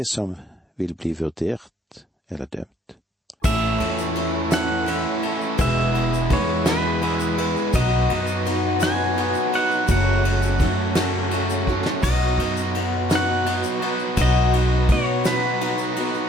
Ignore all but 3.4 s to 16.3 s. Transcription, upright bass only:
\new Staff \with { instrumentName = "Upright bass" } { \clef bass \time 6/8 \key b \mixolydian \tempo 4. = 56 a,,8 e,2 r8 | e,,4 e,2 | b,,8 fis,2 r8 | fis,,4 fis,2 |
b,,8 fis,2 r8 | b,,4 b,2 | }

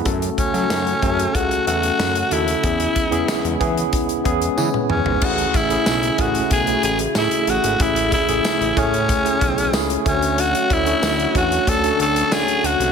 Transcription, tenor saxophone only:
\new Staff \with { instrumentName = "Tenor saxophone" } { \time 4/4 \key a \major \tempo 4 = 93 r8 cis'4. fis'8 fis'4 e'8~ | e'4. r2 cis'8 | fis'8 e'4 fis'8 gis'8 gis'8 e'8 fis'8 | e'8 e'4 cis'4. r8 cis'8 |
fis'8 e'4 fis'8 a'8 a'8 gis'8 fis'8 | }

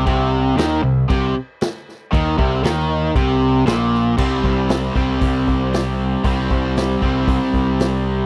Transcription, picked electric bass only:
\new Staff \with { instrumentName = "Picked electric bass" } { \clef bass \time 4/4 \key bes \lydian \tempo 4 = 116 c,4 ees,8 c,8 c,8 r4. | ees,8 c,8 ees,4 c,4 bes,,4 | c,8 c,4 c,8 c,8 c,4. | c,8 c,4 c,8 c,16 r16 c,4. | }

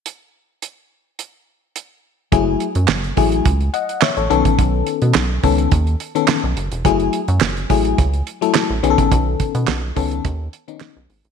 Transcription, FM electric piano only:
\new Staff \with { instrumentName = "FM electric piano" } { \time 4/4 \key fis \dorian \tempo 4 = 106 << { r1 | r2 r8 <dis'' fis''>8 <cis'' e''>16 <a' cis''>8 r16 | r1 | r1 |
r1 | } \\ { r1 | <fis a e' gis'>8 r4 <fis a e' gis'>8 r4. <dis b cis' a'>8~ | <dis b cis' a'>4 r8 <dis b cis' a'>8 r8. <dis b cis' a'>8 r8. | <fis a e' gis'>8 r4 <fis a e' gis'>8 r8. <fis a e' a'>8 r16 <dis b cis' gis' a'>8~ |
<dis b cis' gis' a'>4 r8 <dis b cis' a'>8 r8. <dis b cis' dis'>8 r8. | } >> }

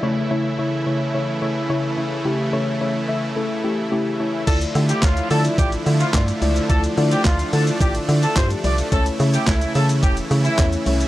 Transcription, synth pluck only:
\new Staff \with { instrumentName = "Synth pluck" } { \time 4/4 \key d \minor \tempo 4 = 108 <cis a e' cis''>8 <cis a e' cis''>8 <cis a e' cis''>8 <cis a e' cis''>8 <cis a e' cis''>8 <cis a e' cis''>8 <cis a e' cis''>8 <cis a e' cis''>8 | <cis a e' g'>8 <cis a e' cis''>8 <cis a e' cis''>8 <cis a e' e''>8 <cis a e' a'>8 <cis a e' g'>8 <cis a e' g'>8 <cis a e' cis''>8 | <a e' f' d''>8 <a e' f' g'>8 <a e' f' cis''>8 <a e' f' d''>8 <a e' f' d''>8 <a e' f' d''>8 <a e' f' d''>8 <a e' f' d''>8 | <a e' f' d''>8 <a e' f' d''>8 a8 <a e' f' a'>8 <a e' f' d''>8 <a e' f' d''>8 <a e' f' g'>8 <a e' f' d''>8 |
<a cis' e' cis''>8 <a cis' e' cis''>8 <a cis' e' cis''>8 <a cis' e' cis''>8 <a cis' e' cis''>8 <a cis' e' cis''>8 <a cis' e' cis''>8 <a cis' e' cis''>8 | }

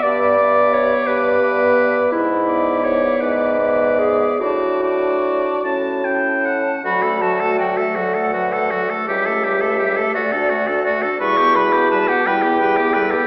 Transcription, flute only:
\new Staff \with { instrumentName = "Flute" } { \time 6/8 \key d \major \tempo 4. = 55 e''8 e''4. e''4 | r8 e''4. e''4 | a''8 a''4 a''8 a''4 | b''8 a''8 g''16 e''16 fis''4. |
e''4. d''4. | cis'''8 b''8 a''16 fis''16 g''4 r8 | }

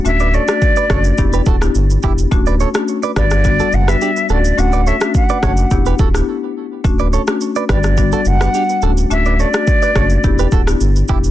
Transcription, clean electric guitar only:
\new Staff \with { instrumentName = "Clean electric guitar" } { \time 4/4 \key d \major \tempo 4 = 106 r16 <b' d''>16 <a' cis''>16 r8 <b' d''>16 <a' cis''>16 r8 <g' b'>16 <fis' a'>16 r8. <e' g'>16 r16 | r16 <b' d''>16 <a' cis''>16 r8 <b' d''>16 <g' b'>16 r8 <fis' a'>16 r16 <g' b'>16 <d' g'>16 r16 <fis' a'>16 r16 | r16 <b' d''>16 <a' cis''>16 r8 <b' d''>16 <a' cis''>16 r8 <g' b'>16 <fis' a'>16 r4 r16 | r16 <b' d''>16 <a' cis''>16 r8 <b' d''>16 <g' b'>16 r8 <fis' a'>16 r16 <g' b'>16 <d' g'>16 r16 <fis' a'>16 r16 |
r16 <b' d''>16 <a' cis''>16 r8 <b' d''>16 <a' cis''>16 r8 <g' b'>16 <fis' a'>16 r8. <e' g'>16 r16 | }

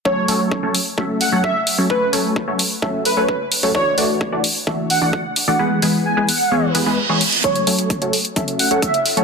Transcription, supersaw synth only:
\new Staff \with { instrumentName = "Supersaw synth" } { \time 4/4 \key fis \minor \tempo 4 = 130 <fis a cis' a' cis''>8 <fis a cis' a' cis''>8. <fis a cis' a' cis''>16 r8 <fis a cis' a' e''>8. <fis a cis' a' cis''>8 r8 <fis a cis' a' cis''>16 | <fis a cis' a' cis''>8 <fis a cis' a' cis''>8. <fis a cis' a' cis''>16 r8 <fis a cis' a' e''>8. <fis a cis' a' cis''>8 r8 <fis a cis' a' cis''>16 | <e a d' fis' d''>8 <e a d' fis' d''>8. <e a d' fis' d''>16 r8 <e a d' fis' e''>8. <e a d' fis' d''>8 r8 <e a d' fis' d''>16 | <e gis b gis' b'>8 <e gis b gis' b'>8. <e gis b gis' b'>16 r8 <e gis b gis' cis''>8 <e gis b gis' b'>16 <e gis b gis' b'>16 r16 <e gis b gis' cis''>16 r8 |
<fis a cis' a' cis''>8 <fis a cis' a' cis''>8. <fis a cis' a' cis''>16 r8 <fis a cis' a' e''>8. <fis a cis' a' cis''>8 r8 <fis a cis' a' cis''>16 | }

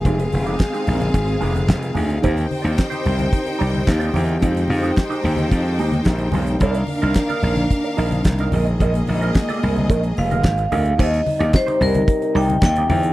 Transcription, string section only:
\new Staff \with { instrumentName = "String section" } { \time 4/4 \key f \dorian \tempo 4 = 110 <c' aes' f''>1 | <ees' c'' g''>1 | <ees' c'' g''>1 | <d' bes' f''>2.~ <d' bes' f''>8 <bes aes' ees''>8~ |
<bes aes' ees''>1 | r1 | }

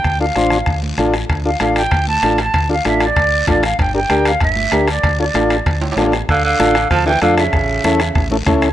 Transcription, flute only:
\new Staff \with { instrumentName = "Flute" } { \time 4/4 \key d \minor \tempo 4 = 192 g''8 f''2 r4. | r8 f''8 f''8 g''4 a''4 a''8~ | a''8 f''8 e''8 d''4. d''8 f''8 | g''8 g''4 f''8 e''4. d''8~ |
d''8 d''2 r4. | f''8 f''4. a''8 g''8 f''8 e''8~ | e''2~ e''8 r4. | }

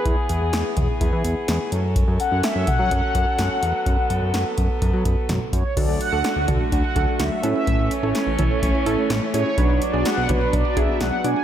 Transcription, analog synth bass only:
\new Staff \with { instrumentName = "Analog synth bass" } { \clef bass \time 4/4 \key fis \minor \tempo 4 = 126 e,16 r16 e,16 e,16 e,16 r16 e,16 r16 e,16 e16 e,16 r16 e,16 r16 fis,8~ | fis,16 fis,16 r16 fis,16 r16 fis,16 r16 fis16 fis,16 r16 fis,16 r16 fis,16 r16 e,16 r16 | fis,16 r16 fis,16 fis,16 fis,16 r16 fis,16 r16 fis,16 fis16 fis,16 r16 fis,16 r16 fis,16 r16 | d,16 d,16 r16 d,16 r16 d,16 d,16 r16 d,16 r16 d,16 r16 d,16 r16 a,16 r16 |
a,,16 a,,16 r16 a,,16 r16 a,,16 a,,16 r16 a,,16 r16 a,,16 r16 a,,16 r16 a,16 r16 | b,,16 b,,16 r16 b,,16 r16 b,,16 b,,16 r16 b,,16 r16 b,,16 r16 b,,16 r16 b,16 r16 | }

